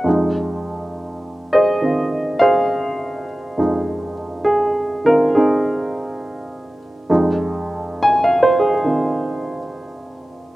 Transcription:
0, 0, Header, 1, 2, 480
1, 0, Start_track
1, 0, Key_signature, -4, "minor"
1, 0, Tempo, 879765
1, 32, Time_signature, 4, 2, 24, 8
1, 5761, End_track
2, 0, Start_track
2, 0, Title_t, "Upright piano"
2, 0, Program_c, 0, 0
2, 0, Control_c, 0, 64, 127
2, 22, Note_on_c, 0, 41, 47
2, 30, Note_on_c, 0, 53, 42
2, 38, Control_c, 0, 64, 0
2, 42, Note_on_c, 0, 56, 47
2, 48, Note_on_c, 0, 63, 53
2, 149, Control_c, 0, 64, 127
2, 834, Note_on_c, 0, 75, 74
2, 841, Note_on_c, 0, 68, 52
2, 844, Note_on_c, 0, 72, 54
2, 990, Note_on_c, 0, 51, 43
2, 998, Note_on_c, 0, 60, 35
2, 1007, Note_on_c, 0, 65, 43
2, 1293, Note_off_c, 0, 75, 0
2, 1306, Note_on_c, 0, 77, 90
2, 1309, Note_off_c, 0, 68, 0
2, 1309, Note_off_c, 0, 72, 0
2, 1318, Note_on_c, 0, 68, 68
2, 1318, Note_on_c, 0, 72, 66
2, 1770, Note_off_c, 0, 77, 0
2, 1943, Note_off_c, 0, 41, 0
2, 1949, Note_off_c, 0, 53, 0
2, 1951, Note_off_c, 0, 51, 0
2, 1951, Note_off_c, 0, 56, 0
2, 1951, Note_on_c, 0, 41, 42
2, 1953, Note_off_c, 0, 63, 0
2, 1955, Note_off_c, 0, 60, 0
2, 1958, Note_on_c, 0, 53, 41
2, 1959, Note_off_c, 0, 65, 0
2, 1959, Note_on_c, 0, 56, 45
2, 1961, Note_on_c, 0, 63, 49
2, 2255, Note_off_c, 0, 68, 0
2, 2255, Note_off_c, 0, 72, 0
2, 2425, Note_on_c, 0, 68, 75
2, 2752, Note_on_c, 0, 51, 37
2, 2761, Note_on_c, 0, 60, 36
2, 2761, Note_on_c, 0, 70, 81
2, 2763, Note_off_c, 0, 68, 0
2, 2768, Note_on_c, 0, 65, 47
2, 2795, Note_off_c, 0, 70, 0
2, 2918, Note_on_c, 0, 68, 67
2, 2919, Note_off_c, 0, 60, 0
2, 2921, Note_off_c, 0, 63, 0
2, 2928, Note_on_c, 0, 60, 48
2, 2929, Note_on_c, 0, 63, 53
2, 3698, Note_off_c, 0, 68, 0
2, 3857, Note_off_c, 0, 60, 0
2, 3858, Note_off_c, 0, 63, 0
2, 3864, Note_off_c, 0, 41, 0
2, 3868, Note_off_c, 0, 53, 0
2, 3869, Note_off_c, 0, 51, 0
2, 3869, Note_off_c, 0, 56, 0
2, 3872, Note_on_c, 0, 41, 56
2, 3876, Note_on_c, 0, 53, 43
2, 3877, Note_off_c, 0, 65, 0
2, 3877, Note_on_c, 0, 56, 49
2, 3878, Control_c, 0, 64, 0
2, 3880, Note_on_c, 0, 63, 64
2, 3974, Control_c, 0, 64, 127
2, 4379, Note_on_c, 0, 80, 84
2, 4496, Note_on_c, 0, 77, 75
2, 4523, Note_off_c, 0, 80, 0
2, 4598, Note_on_c, 0, 72, 77
2, 4631, Note_off_c, 0, 72, 0
2, 4662, Note_off_c, 0, 77, 0
2, 4689, Note_on_c, 0, 68, 72
2, 4762, Note_off_c, 0, 68, 0
2, 4771, Note_on_c, 0, 68, 59
2, 4825, Note_on_c, 0, 51, 40
2, 4832, Note_on_c, 0, 60, 35
2, 4839, Note_on_c, 0, 65, 42
2, 5232, Note_off_c, 0, 68, 0
2, 5747, Note_off_c, 0, 41, 0
2, 5761, Note_off_c, 0, 51, 0
2, 5761, Note_off_c, 0, 53, 0
2, 5761, Note_off_c, 0, 56, 0
2, 5761, Note_off_c, 0, 60, 0
2, 5761, Note_off_c, 0, 63, 0
2, 5761, Note_off_c, 0, 65, 0
2, 5761, End_track
0, 0, End_of_file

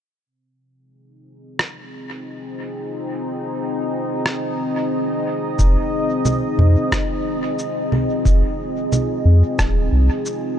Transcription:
0, 0, Header, 1, 4, 480
1, 0, Start_track
1, 0, Key_signature, -4, "minor"
1, 0, Tempo, 666667
1, 186, Time_signature, 4, 2, 24, 8
1, 7623, End_track
2, 0, Start_track
2, 0, Title_t, "Ambient pad"
2, 0, Program_c, 0, 92
2, 186, Note_on_c, 0, 60, 76
2, 347, Note_on_c, 0, 65, 62
2, 553, Note_on_c, 0, 68, 82
2, 574, Note_on_c, 0, 63, 68
2, 1922, Note_on_c, 0, 75, 81
2, 7623, Note_off_c, 0, 60, 0
2, 7623, Note_off_c, 0, 63, 0
2, 7623, Note_off_c, 0, 65, 0
2, 7623, Note_off_c, 0, 68, 0
2, 7623, Note_off_c, 0, 75, 0
2, 7623, End_track
3, 0, Start_track
3, 0, Title_t, "Sub bass"
3, 0, Program_c, 1, 38
3, 4025, Note_on_c, 1, 29, 88
3, 4152, Note_off_c, 1, 29, 0
3, 4740, Note_on_c, 1, 41, 92
3, 4870, Note_off_c, 1, 41, 0
3, 5943, Note_on_c, 1, 29, 91
3, 6071, Note_off_c, 1, 29, 0
3, 6661, Note_on_c, 1, 41, 92
3, 6790, Note_off_c, 1, 41, 0
3, 6903, Note_on_c, 1, 27, 79
3, 7122, Note_off_c, 1, 27, 0
3, 7142, Note_on_c, 1, 36, 83
3, 7271, Note_off_c, 1, 36, 0
3, 7623, End_track
4, 0, Start_track
4, 0, Title_t, "Drums"
4, 1147, Note_on_c, 9, 37, 75
4, 1219, Note_off_c, 9, 37, 0
4, 3065, Note_on_c, 9, 37, 83
4, 3137, Note_off_c, 9, 37, 0
4, 4024, Note_on_c, 9, 82, 49
4, 4025, Note_on_c, 9, 36, 93
4, 4096, Note_off_c, 9, 82, 0
4, 4097, Note_off_c, 9, 36, 0
4, 4502, Note_on_c, 9, 64, 75
4, 4502, Note_on_c, 9, 82, 50
4, 4574, Note_off_c, 9, 64, 0
4, 4574, Note_off_c, 9, 82, 0
4, 4744, Note_on_c, 9, 64, 59
4, 4816, Note_off_c, 9, 64, 0
4, 4983, Note_on_c, 9, 36, 97
4, 4985, Note_on_c, 9, 37, 82
4, 4985, Note_on_c, 9, 82, 51
4, 5055, Note_off_c, 9, 36, 0
4, 5057, Note_off_c, 9, 37, 0
4, 5057, Note_off_c, 9, 82, 0
4, 5463, Note_on_c, 9, 82, 48
4, 5535, Note_off_c, 9, 82, 0
4, 5704, Note_on_c, 9, 64, 78
4, 5776, Note_off_c, 9, 64, 0
4, 5943, Note_on_c, 9, 36, 103
4, 5945, Note_on_c, 9, 82, 50
4, 6015, Note_off_c, 9, 36, 0
4, 6017, Note_off_c, 9, 82, 0
4, 6425, Note_on_c, 9, 64, 72
4, 6425, Note_on_c, 9, 82, 50
4, 6497, Note_off_c, 9, 64, 0
4, 6497, Note_off_c, 9, 82, 0
4, 6904, Note_on_c, 9, 36, 96
4, 6905, Note_on_c, 9, 37, 89
4, 6905, Note_on_c, 9, 82, 51
4, 6976, Note_off_c, 9, 36, 0
4, 6977, Note_off_c, 9, 37, 0
4, 6977, Note_off_c, 9, 82, 0
4, 7385, Note_on_c, 9, 82, 48
4, 7457, Note_off_c, 9, 82, 0
4, 7623, End_track
0, 0, End_of_file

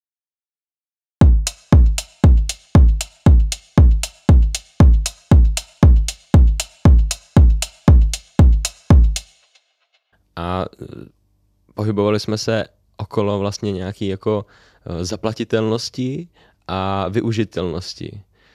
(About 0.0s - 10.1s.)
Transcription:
0, 0, Header, 1, 2, 480
1, 0, Start_track
1, 0, Tempo, 512821
1, 1135, Time_signature, 4, 2, 24, 8
1, 9474, End_track
2, 0, Start_track
2, 0, Title_t, "Drums"
2, 1135, Note_on_c, 9, 36, 114
2, 1228, Note_off_c, 9, 36, 0
2, 1375, Note_on_c, 9, 42, 77
2, 1468, Note_off_c, 9, 42, 0
2, 1615, Note_on_c, 9, 36, 109
2, 1708, Note_off_c, 9, 36, 0
2, 1854, Note_on_c, 9, 42, 73
2, 1948, Note_off_c, 9, 42, 0
2, 2094, Note_on_c, 9, 36, 105
2, 2188, Note_off_c, 9, 36, 0
2, 2334, Note_on_c, 9, 42, 77
2, 2428, Note_off_c, 9, 42, 0
2, 2574, Note_on_c, 9, 36, 120
2, 2668, Note_off_c, 9, 36, 0
2, 2815, Note_on_c, 9, 42, 65
2, 2908, Note_off_c, 9, 42, 0
2, 3054, Note_on_c, 9, 36, 114
2, 3148, Note_off_c, 9, 36, 0
2, 3295, Note_on_c, 9, 42, 83
2, 3389, Note_off_c, 9, 42, 0
2, 3534, Note_on_c, 9, 36, 112
2, 3628, Note_off_c, 9, 36, 0
2, 3775, Note_on_c, 9, 42, 70
2, 3869, Note_off_c, 9, 42, 0
2, 4014, Note_on_c, 9, 36, 110
2, 4108, Note_off_c, 9, 36, 0
2, 4255, Note_on_c, 9, 42, 82
2, 4349, Note_off_c, 9, 42, 0
2, 4494, Note_on_c, 9, 36, 125
2, 4588, Note_off_c, 9, 36, 0
2, 4735, Note_on_c, 9, 42, 71
2, 4828, Note_off_c, 9, 42, 0
2, 4974, Note_on_c, 9, 36, 124
2, 5068, Note_off_c, 9, 36, 0
2, 5215, Note_on_c, 9, 42, 82
2, 5308, Note_off_c, 9, 42, 0
2, 5455, Note_on_c, 9, 36, 117
2, 5548, Note_off_c, 9, 36, 0
2, 5695, Note_on_c, 9, 42, 73
2, 5788, Note_off_c, 9, 42, 0
2, 5934, Note_on_c, 9, 36, 119
2, 6028, Note_off_c, 9, 36, 0
2, 6175, Note_on_c, 9, 42, 81
2, 6268, Note_off_c, 9, 42, 0
2, 6414, Note_on_c, 9, 36, 119
2, 6508, Note_off_c, 9, 36, 0
2, 6654, Note_on_c, 9, 42, 72
2, 6748, Note_off_c, 9, 42, 0
2, 6894, Note_on_c, 9, 36, 124
2, 6988, Note_off_c, 9, 36, 0
2, 7135, Note_on_c, 9, 42, 85
2, 7229, Note_off_c, 9, 42, 0
2, 7374, Note_on_c, 9, 36, 121
2, 7468, Note_off_c, 9, 36, 0
2, 7615, Note_on_c, 9, 42, 75
2, 7708, Note_off_c, 9, 42, 0
2, 7854, Note_on_c, 9, 36, 117
2, 7948, Note_off_c, 9, 36, 0
2, 8095, Note_on_c, 9, 42, 80
2, 8188, Note_off_c, 9, 42, 0
2, 8334, Note_on_c, 9, 36, 123
2, 8428, Note_off_c, 9, 36, 0
2, 8575, Note_on_c, 9, 42, 72
2, 8668, Note_off_c, 9, 42, 0
2, 9474, End_track
0, 0, End_of_file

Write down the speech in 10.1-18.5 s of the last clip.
a eh, pohybovali jsme se okolo vlastně nějaký jako zaplatitelnosti a využitelnosti,